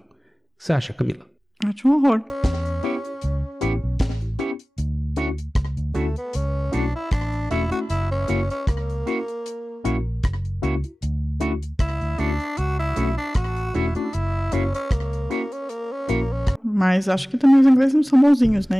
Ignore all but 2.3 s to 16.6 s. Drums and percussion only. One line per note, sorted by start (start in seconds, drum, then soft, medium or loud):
2.44 kick loud
2.44 snare loud
2.44 closed hi-hat medium
2.65 closed hi-hat medium
2.83 closed hi-hat medium
3.05 closed hi-hat medium
3.21 closed hi-hat loud
3.61 closed hi-hat medium
3.99 kick loud
3.99 snare loud
3.99 closed hi-hat medium
4.21 closed hi-hat soft
4.39 closed hi-hat medium
4.59 closed hi-hat medium
4.78 closed hi-hat medium
5.16 closed hi-hat medium
5.38 closed hi-hat medium
5.55 kick loud
5.55 cross-stick loud
5.55 closed hi-hat medium
5.77 closed hi-hat medium
5.95 closed hi-hat medium
6.16 closed hi-hat medium
6.33 closed hi-hat medium
6.73 closed hi-hat medium
7.11 kick loud
7.11 cross-stick loud
7.11 closed hi-hat medium
7.33 closed hi-hat soft
7.51 closed hi-hat medium
7.72 closed hi-hat medium
7.90 closed hi-hat medium
8.28 closed hi-hat medium
8.50 closed hi-hat soft
8.67 kick loud
8.67 cross-stick loud
8.67 closed hi-hat medium
8.90 closed hi-hat medium
9.07 closed hi-hat medium
9.28 closed hi-hat soft
9.46 closed hi-hat medium
9.85 closed hi-hat medium
10.23 kick loud
10.23 cross-stick loud
10.23 closed hi-hat medium
10.45 closed hi-hat medium
10.63 closed hi-hat medium
10.84 closed hi-hat soft
11.02 closed hi-hat medium
11.40 closed hi-hat medium
11.62 closed hi-hat soft
11.79 kick loud
11.79 cross-stick loud
11.79 closed hi-hat medium
12.01 closed hi-hat medium
12.18 closed hi-hat medium
12.40 closed hi-hat medium
12.57 closed hi-hat medium
12.96 closed hi-hat medium
13.34 kick loud
13.34 cross-stick loud
13.34 closed hi-hat medium
13.56 closed hi-hat medium
13.74 closed hi-hat medium
13.95 closed hi-hat medium
14.13 closed hi-hat medium
14.52 closed hi-hat medium
14.74 closed hi-hat soft
14.91 kick loud
14.91 cross-stick loud
14.91 closed hi-hat medium
15.13 closed hi-hat medium
15.31 closed hi-hat medium
15.52 closed hi-hat medium
15.69 closed hi-hat medium
16.09 closed hi-hat medium
16.47 kick loud
16.47 cross-stick loud
16.47 closed hi-hat medium